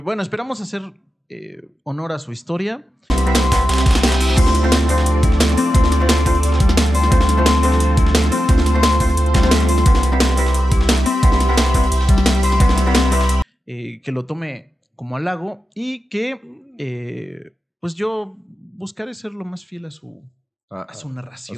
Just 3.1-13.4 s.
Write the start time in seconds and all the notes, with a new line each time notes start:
Already playing: C2 G3 B3 C4 E4 G4 B4 C5 E5 B5
3.18 snare, closed hi-hat
3.26 G3 B3 C4 E4 B4, closed hi-hat
3.35 C5, snare, closed hi-hat
3.44 closed hi-hat
3.51 G3 B3 C4 E4 B4, kick, snare, closed hi-hat, open hi-hat
3.61 closed hi-hat
3.69 C2, snare, closed hi-hat, reverse cymbal
3.74 snare, closed hi-hat
3.78 snare, closed hi-hat
3.86 kick, snare, closed hi-hat
3.91 snare, closed hi-hat
3.95 snare, closed hi-hat
4.03 G4, snare, closed hi-hat
4.08 snare, closed hi-hat
4.12 snare, closed hi-hat
4.20 E4, closed hi-hat, open hi-hat
4.30 snare
4.37 D2 A3 C4 D4 F4 A4 C5 D5, kick, closed hi-hat, crash
4.46 snare
4.55 snare, closed hi-hat
4.63 A3 C4 D4 F4 C5
4.72 C4, snare, closed hi-hat
4.81 snare
4.88 F3 A3 C4 D4 C5, closed hi-hat, open hi-hat
4.98 snare
5.06 closed hi-hat
5.23 E4, kick, closed hi-hat
5.32 snare
5.40 snare, closed hi-hat
5.49 closed hi-hat
5.57 C4, closed hi-hat, open hi-hat
5.74 D2 A3 C4 D4 F4 C5, kick, closed hi-hat
5.84 snare
5.92 snare, closed hi-hat
6.00 A3 C4 D4 F4 C5
6.09 C5, snare, closed hi-hat
6.18 closed hi-hat
6.25 A3 C4 D4 F4 C5, kick, closed hi-hat, open hi-hat
6.35 closed hi-hat
6.43 D2, closed hi-hat
6.52 snare
6.60 G3, kick, closed hi-hat
6.69 snare
6.77 snare, closed hi-hat
6.86 closed hi-hat
6.95 C5, closed hi-hat, open hi-hat
7.03 snare
7.11 D2 A3 C4 D4 F4 C5, kick, closed hi-hat
7.21 snare
7.29 snare, closed hi-hat
7.37 A3 C4 D4 F4 C5
7.46 C4, snare, closed hi-hat
7.55 snare
7.62 F3 A3 C4 D4 C5, closed hi-hat, open hi-hat
7.72 snare
7.80 closed hi-hat
7.97 E4, kick, closed hi-hat
8.07 snare
8.15 snare, closed hi-hat
8.24 closed hi-hat
8.32 C4, closed hi-hat, open hi-hat
8.48 D2 A3 C4 D4 F4 C5, kick, closed hi-hat
8.58 snare
8.66 snare, closed hi-hat
8.74 A3 C4 D4 F4 C5
8.83 C5, snare, closed hi-hat
8.92 closed hi-hat
9.00 A3 C4 D4 F4 C5, kick, closed hi-hat, open hi-hat
9.09 closed hi-hat
9.17 D2, closed hi-hat
9.26 closed hi-hat
9.34 G3 A3 C4 D4 F4 C5, kick, snare, closed hi-hat
9.43 A3 C4 D4 F4 C5, snare
9.51 A3 C4 D4 F4 E5, snare, closed hi-hat
9.60 snare, closed hi-hat
9.69 C5, closed hi-hat, open hi-hat
9.78 snare
9.86 C2 G3 B3 C4 E4 G4 B4 E5 B5, kick, closed hi-hat
9.95 snare
10.03 snare, closed hi-hat
10.12 G3 B3 C4 E4 B4
10.20 C4, snare, closed hi-hat
10.29 snare
10.36 G3 C4 E4 B4, closed hi-hat, open hi-hat
10.46 snare
10.54 closed hi-hat
10.72 E4, kick, closed hi-hat
10.81 snare
10.89 snare, closed hi-hat
10.98 closed hi-hat
11.06 C4, closed hi-hat, open hi-hat
11.23 C2 G3 B3 C4 E4 B4, kick, closed hi-hat
11.32 snare
11.40 snare, closed hi-hat
11.49 G3 B3 C4 E4 B4
11.57 C5, snare, closed hi-hat
11.66 closed hi-hat
11.74 G3 B3 C4 E4 B4, kick, closed hi-hat, open hi-hat
11.84 closed hi-hat
11.92 C2, closed hi-hat
12.01 snare
12.09 G3, kick, closed hi-hat
12.18 snare
12.26 snare, closed hi-hat
12.35 closed hi-hat
12.43 C5, closed hi-hat, open hi-hat
12.52 snare
12.60 C2 G3 B3 C4 E4 B4, kick, closed hi-hat
12.69 snare
12.77 snare, closed hi-hat
12.86 G3 B3 C4 E4 B4
12.95 C4, snare, closed hi-hat
13.04 snare
13.11 G3 C4 E4 B4, closed hi-hat, open hi-hat
13.21 snare
13.29 closed hi-hat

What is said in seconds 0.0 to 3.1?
Bueno, esperamos hacer eh, honor a su historia,